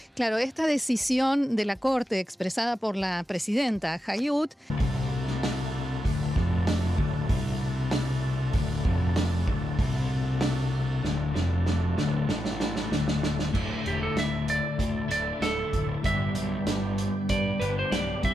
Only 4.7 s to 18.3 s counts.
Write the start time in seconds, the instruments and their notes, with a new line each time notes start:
Already playing: tonewheel organ A3 D4 F#4 A4
4.79 picked electric bass C2, clean electric guitar C3, kick, open hi-hat
5.27 snare
5.43 snare, open hi-hat
6.04 picked electric bass D1, clean electric guitar D2, kick, open hi-hat
6.35 picked electric bass F1, clean electric guitar F2, kick, snare
6.67 snare, open hi-hat
6.97 picked electric bass D1, clean electric guitar D2, kick
7.29 picked electric bass C2, clean electric guitar C3, kick, open hi-hat
7.91 snare, open hi-hat
8.53 picked electric bass D1, clean electric guitar D2, kick, open hi-hat
8.85 picked electric bass F1, clean electric guitar F2, kick
9.16 snare, open hi-hat
9.48 picked electric bass D1, clean electric guitar D2, kick
9.79 picked electric bass C2, clean electric guitar C3, kick, open hi-hat
10.41 snare, open hi-hat
11.04 picked electric bass D1, clean electric guitar D2, snare
11.34 picked electric bass F1, clean electric guitar F2, snare
11.66 snare
11.97 picked electric bass D1, clean electric guitar D2, snare
12.29 picked electric bass A1, clean electric guitar A2, snare
12.45 snare
12.60 snare
12.76 snare
12.91 picked electric bass D1, clean electric guitar D2, snare
13.08 snare
13.23 snare
13.39 snare
13.53 picked electric bass D1, clean electric guitar D2 A2 D3 A3 E4, tonewheel organ A3 D4 E4 A4, kick, crash
13.86 picked electric bass E1, electric slide guitar G4, closed hi-hat
14.03 electric slide guitar A4
14.16 picked electric bass D1, electric slide guitar E5, snare, closed hi-hat
14.48 electric slide guitar D5, closed hi-hat
14.79 picked electric bass D2, kick, closed hi-hat
15.08 picked electric bass D1, clean electric guitar D2 A2 D3 A3 E4, electric slide guitar D5, closed hi-hat
15.38 picked electric bass D1, clean electric guitar D2 A2 D3 A3 E4, electric slide guitar A4, snare, closed hi-hat
15.73 picked electric bass D1, kick, closed hi-hat
16.03 picked electric bass G1, clean electric guitar G2 D3 G3 B3 D4 G4, tonewheel organ G3 B3 G4, electric slide guitar E5, kick, closed hi-hat
16.35 picked electric bass B1, closed hi-hat
16.66 picked electric bass G1, snare, closed hi-hat
16.98 closed hi-hat
17.29 picked electric bass G2, electric slide guitar D5, kick, closed hi-hat
17.60 picked electric bass G1, clean electric guitar D3 G3 B3 D4 G4, electric slide guitar B4, closed hi-hat
17.64 clean electric guitar G2
17.79 electric slide guitar C5
17.91 picked electric bass B1, clean electric guitar G2 D3 G3 B3 D4 G4, electric slide guitar D5, snare, closed hi-hat
18.21 picked electric bass C2, clean electric guitar C3 G3 C4 G4 C5, tonewheel organ G3 C4, electric slide guitar E5, kick, closed hi-hat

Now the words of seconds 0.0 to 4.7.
Claro, esta decisión de la Corte expresada por la presidenta Hayut